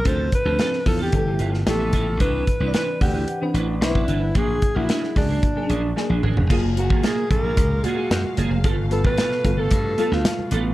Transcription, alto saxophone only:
\new Staff \with { instrumentName = "Alto saxophone" } { \time 4/4 \key ges \lydian \tempo 4 = 112 c''8 ces''4 a'16 g'4 r16 a'4 | b'4 b'8 g'4 r8 e'4 | aes'8. fes'8. d'2 r8 | r8 ges'8 aes'8 bes'4 ges'4 r8 |
r8 a'16 b'4 a'4 f'8. r8 | }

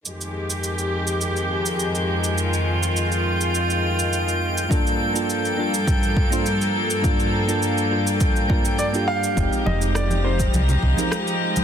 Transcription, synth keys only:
\new Staff \with { instrumentName = "Synth keys" } { \time 4/4 \key f \dorian \tempo 4 = 103 r1 | r1 | <bes d' f' a'>8. <bes d' f' a'>8. <bes d' f' a'>16 r4 <bes d' f' c''>16 r4 | <bes d' f' a'>8. <bes d' f' a'>8. <bes d' f' a'>4 <bes d' f' bes'>16 r8 <bes d' f' g'>8. |
<aes c' ees' g'>8. <aes c' ees' g'>8. <aes c' ees' g'>16 r4 <aes c' ees' bes'>16 r4 | }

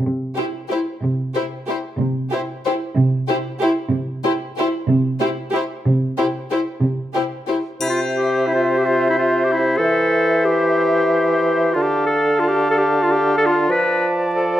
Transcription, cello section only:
\new Staff \with { instrumentName = "Cello section" } { \clef bass \time 3/4 \key c \major \tempo 4 = 184 c4 r2 | c4 r2 | c4 r2 | c4 r2 |
c4 r2 | c4 r2 | c4 r2 | c4 r2 |
r2. | r2. | r2. | r2. |
r2. | r2. | r2. | }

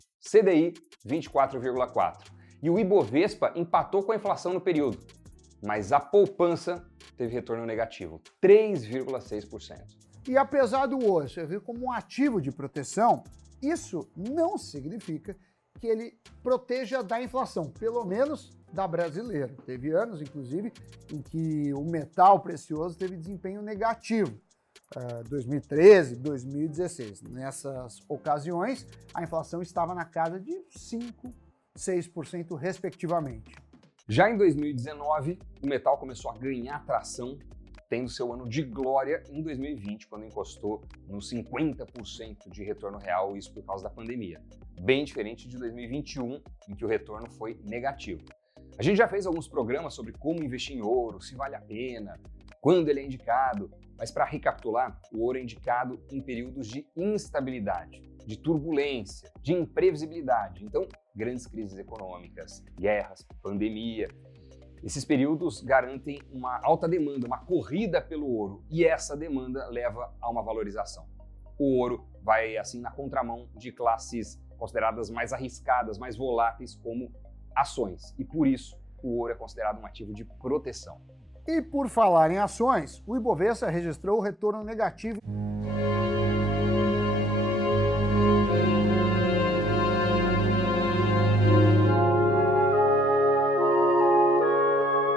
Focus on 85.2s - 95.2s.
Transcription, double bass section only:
\new Staff \with { instrumentName = "Double bass section" } { \clef bass \time 4/4 \key des \major \tempo 4 = 73 aes,,4 aes,,4 aes,,4 aes,,4 | aes,,4 aes,,4 aes,,4 aes,,4 | r1 | }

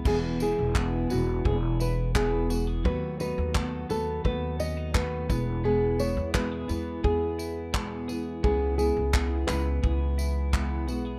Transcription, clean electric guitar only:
\new Staff \with { instrumentName = "Clean electric guitar" } { \time 4/4 \key e \major \tempo 4 = 86 e8 e'8 gis'8 b8 gis'8 e'8 b8 fis'16 gis'16 | fis8 dis'8 a'8 b8 a'8 cis'16 dis'16 b8 b8 | b8 e'8 fis'16 gis'16 b8 gis'8 e'8 b8 gis'8 | b8 e'8 gis'8 b8 gis'8 e'8 b8 fis'16 gis'16 | }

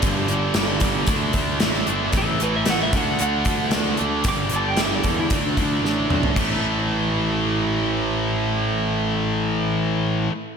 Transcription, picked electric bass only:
\new Staff \with { instrumentName = "Picked electric bass" } { \clef bass \time 4/4 \key d \major \tempo 4 = 114 g,,8 g,,8 g,,8 g,,8 d,8 d,8 a,,8 g,,8 | a,,8 a,,8 a,,8 d,8 d,8 d,8 d,8 d,8 | g,,8 g,,8 g,,8 e,8 d,8 d,8 a,,8 b,,8 | a,,1~ |
a,,1 | }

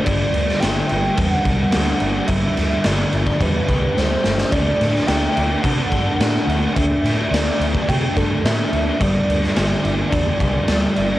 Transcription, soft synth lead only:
\new Staff \with { instrumentName = "Soft synth lead" } { \time 4/4 \key g \major \tempo 4 = 107 d''4 g''4 fis''2 | e''4 d''4 b'8 b'8 c''4 | d''4 g''4 fis''2 | e''4 d''4 g''8 a'8 e''4 |
d''1 | }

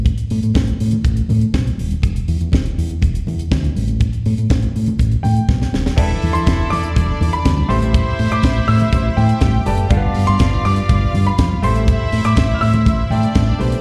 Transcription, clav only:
\new Staff \with { instrumentName = "Clav" } { \time 4/4 \key a \minor \tempo 4 = 122 r1 | r1 | r1 | <e e' gis' a' d''>4. r2 <a g' a' c''>8~ |
<a g' a' c''>4 r2 r8 <a g' b' d''>8 | <g b d' f' a'>4. r2 <a g' a' c''>8~ | <a g' a' c''>4 r2 r8 <a g' b' c''>8 | }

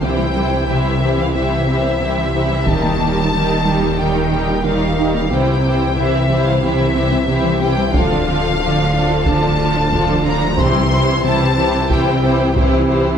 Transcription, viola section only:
\new Staff \with { instrumentName = "Viola section" } { \time 4/4 \key c \mixolydian \tempo 4 = 91 <e e'>8 <e e'>8 <e e'>8 <e e'>8 <e e'>8 <e e'>8 <e e'>8 <e e'>8 | <g ees'>8 <g ees'>8 <g ees'>8 <g ees'>8 <g ees'>8 <g ees'>8 <g ees'>8 <g ees'>8 | <e e'>8 <e e'>8 <e e'>8 <e e'>8 <e e'>8 <e e'>8 <e e'>8 <e e'>8 | <f d'>8 <f d'>8 <f d'>8 <f d'>8 <f d'>8 <f d'>8 <f d'>8 <f d'>8 |
<e e'>8 <e e'>8 <e e'>8 <e e'>8 <e e'>8 <e e'>8 <e e'>8 <e e'>8 | }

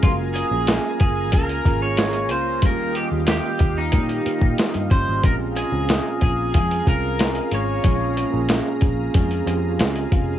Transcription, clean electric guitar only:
\new Staff \with { instrumentName = "Clean electric guitar" } { \time 4/4 \key bes \minor \tempo 4 = 92 f'8 aes'4 aes'8 bes'8. des''8. c''8 | bes'8 g'8 g'8. ees'4.~ ees'16 c''8 | bes'8 aes'4 aes'8 aes'8 bes'4 des''8~ | des''4. r2 r8 | }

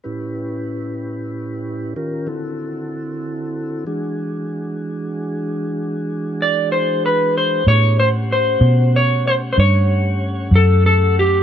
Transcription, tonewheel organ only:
\new Staff \with { instrumentName = "Tonewheel organ" } { \time 12/8 \key e \mixolydian \tempo 4. = 63 <a, cis' e' g' b'>2. <dis cis' f' g' bes'>8 <d c' e' fis' a'>2~ <d c' e' fis' a'>8 | <e gis d' fis' gis'>1. | \key a \mixolydian <b d' g' gis'>8 <a cis' g' fis''>1~ <a cis' g' fis''>4. | }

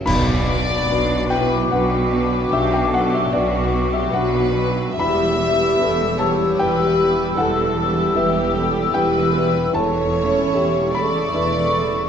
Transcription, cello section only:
\new Staff \with { instrumentName = "Cello section" } { \clef bass \time 3/4 \key b \minor \tempo 4 = 75 b,4 b,4 b,4 | b,4 b,4 b,4 | e,4 e,4 e,4 | e,4 e,4 e,4 |
e,4 e,4 e,4 | }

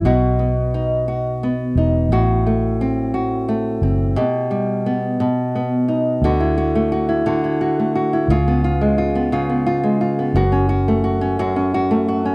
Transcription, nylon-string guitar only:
\new Staff \with { instrumentName = "Nylon-string guitar" } { \time 6/8 \key d \mixolydian \tempo 4. = 58 <b, fis'>8 b8 dis'8 fis'8 b8 dis'8 | <a, fis'>8 a8 c'8 fis'8 a8 c'8 | <b, g'>8 g8 b8 b,8 b8 dis'8 | <d fis'>16 e'16 fis'16 a16 fis'16 e'16 <d fis'>16 e'16 fis'16 a16 fis'16 e'16 |
<cis eis'>16 b16 eis'16 gis16 eis'16 b16 <cis eis'>16 b16 eis'16 gis16 eis'16 b16 | <fis, fis'>16 cis'16 fis'16 a16 fis'16 cis'16 <fis, fis'>16 cis'16 fis'16 a16 fis'16 cis'16 | }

